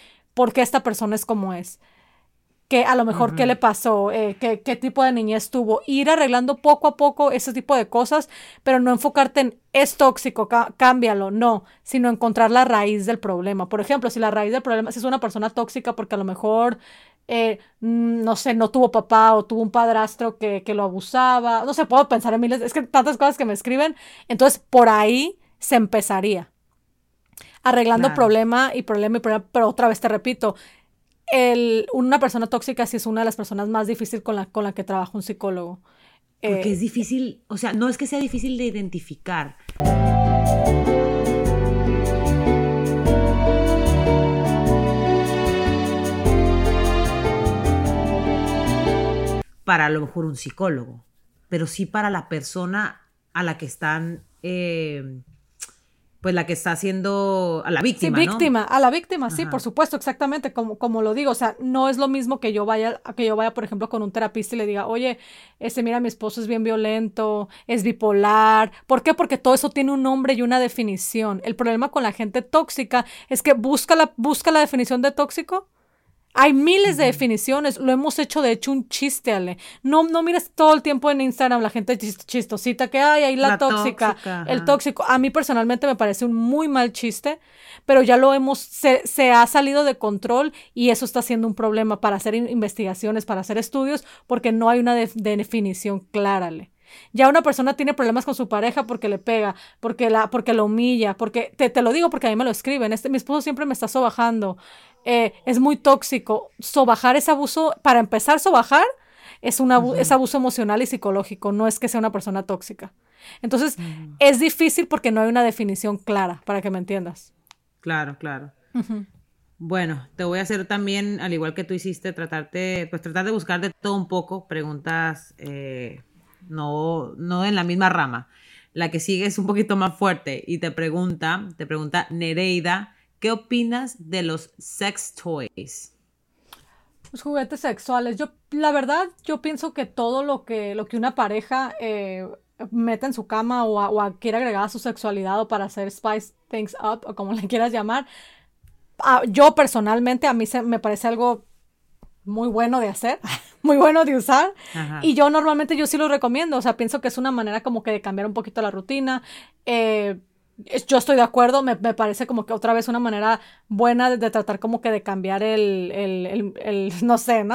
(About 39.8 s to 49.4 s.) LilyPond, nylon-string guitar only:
\new Staff \with { instrumentName = "Nylon-string guitar" } { \time 4/4 \key g \major \tempo 4 = 150 << { <g c' e'>8 r8 <g c' e'>4 <c' fis' a'>8 <c' fis' a'>4 <b fis' a'>8~ | <b fis' a'>4 <b fis' a'>4 r8 <b fis' a'>4. | <d' e' ais'>8 r8 <d' e' ais'>4. <d' e' ais'>4 <a d' fis'>8~ | <a d' fis'>4 <a d' fis'>4 r8 <a d' fis'>4. |
<ees' g' a'>8 r8 <ees' g' a'>4. <ees' g' a'>4 <d' g' a'>8~ | <d' g' a'>4 <d' g' a'>4. <d' g' a'>4. | } \\ { a,2 d2 | g2 d2 | fis2 fis2 | b,2 fis2 |
f2 c2 | e2 b,2 | } >> }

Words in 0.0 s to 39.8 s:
por qué esta persona es como es. Que a lo mejor qué le pasó, eh, qué, qué, tipo de niñez tuvo. Ir arreglando poco a poco ese tipo de cosas, pero no enfocarte en es tóxico, cámbialo, no, sino encontrar la raíz del problema. Por ejemplo, si la raíz del problema si es una persona tóxica porque a lo mejor, eh, mm, no sé, no tuvo papá o tuvo un padrastro que, que lo abusaba, no sé, puedo pensar en miles, es que tantas cosas que me escriben, entonces por ahí se empezaría arreglando problema y problema y problema, pero otra vez te repito, el, una persona tóxica sí es una de las personas más difíciles con la, con la que trabaja un psicólogo. Porque eh, es difícil, o sea, no es que sea difícil de identificar